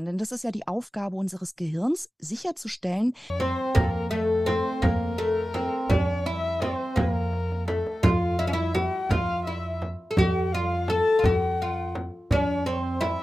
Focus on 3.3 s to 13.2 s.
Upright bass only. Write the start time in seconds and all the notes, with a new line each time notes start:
Already playing: F2
3.76 F2
4.83 F2
5.90 F2
6.97 F2
8.03 F2
9.09 F2
10.17 F2
11.24 F2
12.31 F2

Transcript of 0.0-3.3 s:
Denn das ist ja die Aufgabe unseres Gehirns, sicherzustellen,